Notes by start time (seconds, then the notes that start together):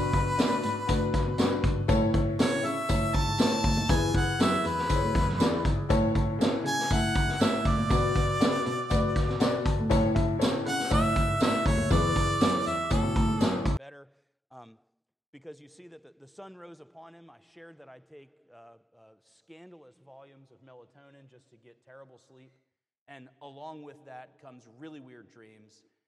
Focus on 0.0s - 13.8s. Already playing: B2 B4 B5
0.13 D4 F#4 B4, kick, closed hi-hat
0.37 A2 D4 F#4 D5, snare, closed hi-hat, tambourine
0.63 G#2, closed hi-hat
0.87 A2 D4 F#4 B4, kick, closed hi-hat, tambourine
1.14 kick, snare, closed hi-hat
1.27 B2
1.38 G2 D4 F#4 A#4, snare, closed hi-hat, tambourine
1.45 B4
1.64 G#2, kick, closed hi-hat
1.88 A2 E4 A4 C#5, kick, closed hi-hat, tambourine
2.14 E4 A4 C#5, kick, closed hi-hat
2.39 C#3 E4 A4 C#5 C#6, snare, closed hi-hat, tambourine
2.64 C#3 E5 E6, closed hi-hat
2.89 A2 E4 A4 C#5, kick, closed hi-hat, tambourine
3.14 A5 A6, kick, closed hi-hat
3.27 G#2
3.38 A2 E4 A4 C5 A5 A6, snare, closed hi-hat, tambourine
3.46 C#5
3.64 D2, kick, open hi-hat
3.77 D#2
3.89 E2 E3 E4 G#4 B4 G#5 G#6, kick, closed hi-hat, tambourine
4.14 E4 G#4 B4 F#5 F#6, kick, closed hi-hat
4.39 F#2 E4 G#4 B4 E5 E6, snare, closed hi-hat, tambourine
4.65 E2 B4 B5, closed hi-hat
4.78 snare
4.89 E4 G#4 C5, kick, closed hi-hat, tambourine
4.96 C#5
5.02 D2
5.15 E2, kick, snare, closed hi-hat
5.26 F#2, snare
5.39 E2 E4 G#4 D5, snare, closed hi-hat, tambourine
5.65 G#2, kick, closed hi-hat
5.89 A2 E4 A4 C#5, kick, closed hi-hat, tambourine
6.15 E4 A4 C#5, kick, closed hi-hat
6.39 C#3 E4 A4 C#5, snare, closed hi-hat, tambourine
6.64 C#3 G#5 G#6, closed hi-hat
6.79 snare
6.90 A2 E4 A4 E5 F#5 F#6, kick, closed hi-hat, tambourine
7.15 kick, closed hi-hat
7.27 G#2, snare
7.40 A2 E4 A4 C#5 E5 E6, snare, closed hi-hat, tambourine
7.65 A2 D5 D6, kick, closed hi-hat
7.78 A#2
7.90 B2 F#4 B4 D5, kick, closed hi-hat, tambourine
8.16 F#4 B4 D5, kick, closed hi-hat
8.40 C#3 F#4 B4 D5, snare, closed hi-hat, tambourine
8.66 B2, closed hi-hat
8.90 A2 F#4 B4 D5, kick, closed hi-hat, tambourine
9.16 kick, snare, closed hi-hat
9.29 B2, snare
9.40 B2 F#4 B4 D5 F#5, snare, closed hi-hat, tambourine
9.65 A5, kick, closed hi-hat
9.79 A2
9.90 A2 E4 A4 C#5, kick, closed hi-hat, tambourine
10.15 E4 A4 E5, kick, closed hi-hat
10.39 C#3 E4 A4 C#5, snare, closed hi-hat, tambourine
10.66 C#3 F#5 F#6, closed hi-hat
10.79 snare
10.90 A2 E4 A4 C#5 E5 E6, kick, closed hi-hat, tambourine
11.16 kick, closed hi-hat
11.28 G#2
11.40 A2 E4 A4 D5 E5 E6, snare, closed hi-hat, tambourine
11.47 E5
11.66 D2 C#5 C#6, kick, closed hi-hat
11.78 D#2
11.90 E2 E3 E4 G#4 B4 D5 D6, kick, closed hi-hat, tambourine
12.15 E4 G#4 B4, kick, closed hi-hat
12.41 F#2 E4 G#4 C5, snare, closed hi-hat, tambourine
12.48 C#5
12.66 E2 E5 E6, closed hi-hat
12.90 A2 E4 A4 C#5 A5, kick, closed hi-hat, tambourine
13.04 B2
13.16 A2, kick, closed hi-hat
13.29 G#2
13.40 F#2 E4 G#4 A4 C#5, snare, closed hi-hat, tambourine
13.65 G#2, kick, closed hi-hat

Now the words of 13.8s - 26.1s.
better. Um, because you see that the, the, sun rose upon him. I shared that I take uh, uh, scandalous volumes of melatonin just to get terrible sleep. And along with that comes really weird dreams.